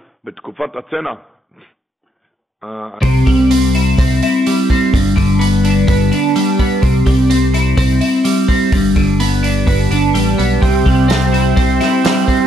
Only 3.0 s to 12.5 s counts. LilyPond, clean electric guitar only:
\new Staff \with { instrumentName = "Clean electric guitar" } { \time 4/4 \key c \major \tempo 4 = 127 c8 g8 c'8 e'8 c'8 e'8 g8 c'8 | g,8 d8 b8 d'8 b8 d'8 g8 b8 | c8 g8 c'8 e'8 c'8 e'8 g8 c'8 | g,8 d8 b8 d'8 b8 d'8 g8 b8 |
c8 g8 c'8 e'8 c'8 e'8 g8 c'8 | }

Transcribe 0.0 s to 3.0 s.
בתקופת הצנע, אה,